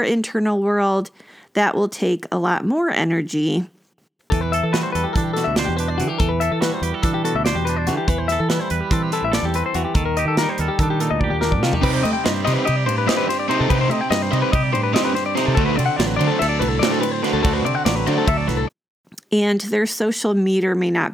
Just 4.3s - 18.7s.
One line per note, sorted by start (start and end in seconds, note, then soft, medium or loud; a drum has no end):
4.30 4.60 E2 medium
4.30 6.00 E3 medium
4.30 4.57 G3 medium
4.30 4.41 A4 medium
4.30 kick loud
4.30 closed hi-hat medium
4.41 4.52 B4 medium
4.52 4.95 A4 medium
4.52 4.63 E5 medium
4.52 closed hi-hat medium
4.63 4.82 E3 medium
4.63 4.74 A4 medium
4.72 6.45 G3 medium
4.72 5.36 F#4 medium
4.72 4.83 B4 medium
4.72 snare loud
4.72 closed hi-hat medium
4.83 4.92 C5 medium
4.92 5.04 E2 medium
4.92 5.59 A4 medium
4.92 5.04 B4 medium
4.92 closed hi-hat medium
5.04 5.13 G4 medium
5.13 5.44 E3 medium
5.13 5.23 A4 medium
5.13 kick loud
5.13 closed hi-hat medium
5.17 5.79 D4 medium
5.23 5.33 G4 medium
5.33 6.00 B2 medium
5.33 6.18 F#4 soft
5.33 5.46 A4 medium
5.33 snare soft
5.33 closed hi-hat medium
5.44 5.66 D2 medium
5.44 5.56 E5 medium
5.56 6.19 C5 medium
5.56 5.67 D5 medium
5.56 snare loud
5.56 closed hi-hat medium
5.65 6.01 E2 medium
5.65 5.77 G4 medium
5.77 6.19 D4 medium
5.77 5.88 B4 medium
5.77 closed hi-hat medium
5.88 5.99 D5 medium
5.98 6.09 D3 medium
5.98 6.20 E3 medium
5.98 6.08 F#4 medium
5.98 closed hi-hat medium
6.08 6.18 G4 medium
6.18 6.48 E2 medium
6.18 7.87 E3 medium
6.18 6.30 A4 medium
6.18 kick loud
6.18 closed hi-hat medium
6.29 6.40 B4 medium
6.40 6.82 A4 medium
6.40 6.51 E5 medium
6.40 closed hi-hat medium
6.52 6.70 E3 medium
6.52 6.61 A4 medium
6.61 8.35 G3 medium
6.61 7.24 F#4 medium
6.61 6.73 B4 medium
6.61 snare loud
6.61 closed hi-hat medium
6.73 6.83 C5 medium
6.82 6.92 E2 medium
6.82 6.94 G4 medium
6.82 6.93 B4 medium
6.82 closed hi-hat medium
6.93 7.02 G4 medium
6.93 7.46 A4 soft
7.02 7.32 E3 medium
7.02 7.67 D4 medium
7.02 7.14 A4 medium
7.02 kick loud
7.02 closed hi-hat medium
7.14 7.24 G4 medium
7.24 7.87 B2 medium
7.24 8.06 F#4 medium
7.24 7.35 A4 medium
7.24 closed hi-hat medium
7.35 7.54 D2 medium
7.35 7.44 E5 medium
7.45 8.06 C5 medium
7.45 7.56 D5 medium
7.45 snare loud
7.45 closed hi-hat medium
7.55 7.89 E2 medium
7.55 7.66 G4 medium
7.65 7.76 B4 medium
7.65 closed hi-hat medium
7.69 8.07 D4 medium
7.76 7.87 D5 medium
7.87 7.97 D3 medium
7.87 8.06 E3 medium
7.87 7.97 F#4 medium
7.87 snare soft
7.87 closed hi-hat medium
7.97 8.08 G4 medium
8.08 8.36 E2 medium
8.08 9.11 E3 medium
8.08 8.18 B4 medium
8.08 kick medium
8.08 closed hi-hat medium
8.18 8.29 C5 medium
8.28 8.71 A4 medium
8.28 8.39 E5 medium
8.28 snare soft
8.28 closed hi-hat medium
8.40 8.58 E3 medium
8.40 8.50 A4 medium
8.49 10.41 G3 medium
8.49 9.12 E4 medium
8.49 8.60 B4 medium
8.49 snare loud
8.49 closed hi-hat medium
8.60 8.71 C5 medium
8.70 8.80 E2 medium
8.70 8.81 B4 medium
8.70 9.31 B4 medium
8.70 closed hi-hat medium
8.81 8.92 G4 medium
8.91 9.19 E3 medium
8.91 9.54 C4 medium
8.91 9.03 A4 medium
8.91 kick loud
8.91 closed hi-hat medium
9.03 9.13 G4 medium
9.12 9.74 E3 medium
9.12 9.94 E4 medium
9.12 9.23 A4 medium
9.12 closed hi-hat medium
9.22 9.41 A1 loud
9.22 9.34 E5 medium
9.32 9.93 A4 medium
9.32 9.44 D5 medium
9.32 snare loud
9.32 closed hi-hat medium
9.43 9.62 E2 medium
9.43 9.55 G4 medium
9.54 9.94 C4 medium
9.54 9.65 B4 medium
9.54 closed hi-hat medium
9.66 9.76 C5 medium
9.74 9.84 E2 medium
9.74 9.94 E3 medium
9.74 9.84 F#4 medium
9.74 closed hi-hat medium
9.85 9.94 G4 medium
9.94 10.23 D#2 medium
9.94 11.62 D#3 medium
9.94 10.05 A4 medium
9.94 kick loud
9.94 closed hi-hat medium
10.05 10.16 A#4 medium
10.17 10.59 G4 medium
10.17 10.27 D#5 medium
10.17 closed hi-hat medium
10.25 10.45 D#3 medium
10.25 10.38 A4 medium
10.37 10.49 A#4 medium
10.37 snare loud
10.37 closed hi-hat medium
10.42 11.83 G3 medium
10.42 11.00 D#4 medium
10.49 10.60 C5 medium
10.58 10.68 D#2 medium
10.58 11.22 A4 medium
10.58 10.69 A#4 medium
10.58 closed hi-hat medium
10.68 10.79 G4 medium
10.79 11.07 D#3 medium
10.79 11.43 D4 medium
10.79 10.90 A4 medium
10.79 kick loud
10.79 closed hi-hat medium
10.90 11.00 G4 medium
11.00 11.63 A#2 medium
11.00 11.81 D#4 medium
11.00 11.11 A4 medium
11.00 closed hi-hat medium
11.10 11.29 D2 medium
11.10 11.20 D#5 medium
11.20 11.84 G4 medium
11.20 11.31 D5 medium
11.20 kick medium
11.30 11.62 D#2 medium
11.30 11.41 G4 medium
11.41 11.82 D4 medium
11.41 11.52 A#4 medium
11.41 snare medium
11.51 11.62 D5 medium
11.51 kick medium
11.63 11.72 C3 loud
11.63 11.81 D#3 medium
11.63 11.74 F4 medium
11.63 snare medium
11.73 11.84 G4 medium
11.73 floor tom medium
11.82 12.02 C3 loud
11.82 12.87 C3 medium
11.82 12.25 G3 medium
11.82 12.03 C4 medium
11.82 12.02 C4 medium
11.82 12.02 D#4 medium
11.82 13.49 D#4 medium
11.82 12.02 G4 medium
11.82 11.94 B4 medium
11.82 12.02 C5 loud
11.82 kick loud
11.82 crash loud
11.86 12.64 G4 medium
11.94 12.04 C5 medium
12.03 12.14 A3 loud
12.03 13.10 C4 medium
12.03 12.13 D#5 medium
12.03 muted overdriven electric guitar stroke soft
12.03 ride medium
12.13 12.24 G5 medium
12.24 12.44 G2 medium
12.24 13.68 G3 medium
12.24 12.34 D#5 medium
12.24 muted overdriven electric guitar stroke soft
12.24 snare loud
12.24 ride loud
12.34 12.44 C5 medium
12.45 12.56 C3 loud
12.45 12.65 C4 medium
12.45 12.65 D#4 medium
12.45 12.66 G4 medium
12.45 12.65 C5 loud
12.45 12.53 D#5 medium
12.45 snare soft
12.45 ride medium
12.53 12.65 B4 medium
12.64 14.52 G4 medium
12.64 12.76 D#5 medium
12.64 muted overdriven electric guitar stroke soft
12.64 ride loud
12.69 12.88 C3 medium
12.76 12.86 D5 medium
12.86 13.50 G2 medium
12.86 13.06 A2 medium
12.86 12.97 C5 medium
12.86 muted overdriven electric guitar stroke medium
12.86 ride medium
12.98 13.07 B4 medium
13.07 13.27 C4 medium
13.07 13.92 C4 medium
13.07 13.26 D#4 medium
13.07 13.26 G4 medium
13.07 13.26 C5 loud
13.07 13.17 D#5 medium
13.07 snare loud
13.07 ride loud
13.17 13.28 B4 medium
13.27 13.39 C5 medium
13.27 muted overdriven electric guitar stroke medium
13.27 snare soft
13.27 ride medium
13.39 13.49 D5 medium
13.48 13.68 C3 medium
13.48 13.68 C4 medium
13.48 13.69 D#4 loud
13.48 13.68 D#4 medium
13.48 13.69 G4 medium
13.48 13.69 C5 loud
13.48 13.60 C5 medium
13.48 ride medium
13.60 13.69 C3 medium
13.60 13.70 A4 medium
13.69 14.74 C3 medium
13.69 13.89 C3 loud
13.69 13.89 C4 medium
13.69 13.89 D#4 medium
13.69 15.36 D#4 medium
13.69 13.89 G4 medium
13.69 13.80 B4 medium
13.69 13.89 C5 loud
13.69 kick loud
13.69 ride loud
13.81 13.90 C5 medium
13.89 13.99 A3 loud
13.89 14.96 C4 medium
13.89 14.01 D#5 medium
13.89 muted overdriven electric guitar stroke medium
13.89 ride medium
14.01 14.10 G5 medium
14.10 14.29 G2 loud
14.10 15.54 G3 medium
14.10 14.22 D#5 medium
14.10 muted overdriven electric guitar stroke soft
14.10 snare loud
14.10 ride loud
14.22 14.32 C5 medium
14.31 14.42 C3 loud
14.31 14.52 C4 medium
14.31 14.52 D#4 medium
14.31 14.52 G4 medium
14.31 14.52 C5 loud
14.31 14.42 D#5 medium
14.31 ride medium
14.42 14.52 B4 medium
14.52 14.75 C3 medium
14.52 15.58 G4 medium
14.52 14.63 D#5 medium
14.52 muted overdriven electric guitar stroke soft
14.52 kick loud
14.52 ride loud
14.63 14.73 D5 medium
14.73 15.37 G2 medium
14.73 14.93 A2 medium
14.73 14.83 C5 medium
14.73 muted overdriven electric guitar stroke medium
14.73 ride medium
14.83 14.94 B4 medium
14.93 15.14 C4 medium
14.93 15.60 C4 medium
14.93 15.13 D#4 medium
14.93 15.13 G4 loud
14.93 15.13 C5 loud
14.93 15.04 D#5 medium
14.93 snare loud
14.93 ride loud
15.05 15.15 B4 medium
15.14 15.25 C5 medium
15.14 muted overdriven electric guitar stroke medium
15.14 snare soft
15.14 ride medium
15.26 15.35 D5 medium
15.35 15.57 C3 medium
15.35 15.57 C4 medium
15.35 15.57 D#4 medium
15.35 15.55 D#4 medium
15.35 15.57 G4 loud
15.35 15.46 C5 medium
15.35 15.57 C5 loud
15.35 snare soft
15.35 ride medium
15.46 15.57 C3 medium
15.46 15.54 A4 medium
15.55 15.76 D2 loud
15.55 17.22 D3 medium
15.55 15.76 A3 medium
15.55 15.76 D4 loud
15.55 17.23 F#4 medium
15.55 15.76 F#4 loud
15.55 15.65 A4 medium
15.55 15.76 C5 medium
15.55 kick loud
15.55 ride medium
15.66 15.76 B4 medium
15.76 15.88 C3 loud
15.76 15.85 D5 medium
15.76 muted overdriven electric guitar stroke medium
15.76 ride medium
15.80 16.82 C4 medium
15.86 15.96 F#5 medium
15.96 16.17 A1 medium
15.96 17.69 F#3 medium
15.96 16.06 D5 medium
15.96 muted overdriven electric guitar stroke soft
15.96 snare loud
15.96 ride loud
16.06 16.16 B4 medium
16.17 16.29 D3 loud
16.17 16.39 D4 medium
16.17 16.39 F#4 medium
16.17 16.40 C5 loud
16.17 16.28 D5 medium
16.21 16.38 A3 medium
16.21 ride medium
16.27 16.39 A4 medium
16.39 16.62 D2 loud
16.39 17.42 A4 medium
16.39 16.49 E5 medium
16.39 muted overdriven electric guitar stroke soft
16.39 snare soft
16.39 ride loud
16.49 16.60 D5 medium
16.59 16.79 C2 medium
16.59 17.23 A2 medium
16.59 16.68 B4 medium
16.59 muted overdriven electric guitar stroke medium
16.59 ride medium
16.68 16.80 A4 medium
16.79 17.02 A3 medium
16.79 17.42 C4 medium
16.79 17.02 D4 loud
16.79 17.01 F#4 loud
16.79 17.02 C5 loud
16.79 16.91 D5 medium
16.79 snare loud
16.79 ride loud
16.91 17.00 A4 medium
17.01 17.11 B4 medium
17.01 muted overdriven electric guitar stroke medium
17.01 ride medium
17.11 17.22 C5 medium
17.22 17.41 D3 medium
17.22 17.44 A3 medium
17.22 17.44 D4 loud
17.22 17.45 F#4 medium
17.22 17.44 F#4 medium
17.22 17.33 B4 medium
17.22 17.44 C5 medium
17.22 snare soft
17.22 ride medium
17.33 17.43 D2 medium
17.33 17.42 A4 medium
17.43 17.63 D2 loud
17.43 18.69 D3 medium
17.43 17.64 A3 loud
17.43 17.64 D4 loud
17.43 18.69 F#4 medium
17.43 17.64 F#4 loud
17.43 17.54 A4 medium
17.43 17.64 C5 loud
17.43 kick loud
17.43 ride loud
17.54 17.64 B4 medium
17.65 17.74 C3 loud
17.65 18.69 C4 medium
17.65 17.75 D5 medium
17.65 muted overdriven electric guitar stroke medium
17.65 ride medium
17.75 17.85 F#5 medium
17.85 18.04 A1 loud
17.85 18.69 F#3 medium
17.85 17.96 D5 medium
17.85 muted overdriven electric guitar stroke soft
17.85 snare loud
17.85 ride loud
17.96 18.07 B4 medium
18.07 18.16 D3 loud
18.07 18.26 A3 medium
18.07 18.27 D4 medium
18.07 18.27 F#4 medium
18.07 18.27 C5 loud
18.07 18.17 D5 medium
18.07 ride medium
18.18 18.27 A4 medium
18.28 18.49 D2 medium
18.28 18.69 A4 medium
18.28 18.37 E5 medium
18.28 muted overdriven electric guitar stroke soft
18.28 kick loud
18.28 ride loud
18.37 18.48 D5 medium
18.48 18.66 C2 medium
18.48 18.69 A2 medium
18.48 18.58 B4 medium
18.48 muted overdriven electric guitar stroke soft
18.48 snare soft
18.48 ride medium
18.57 18.68 A4 medium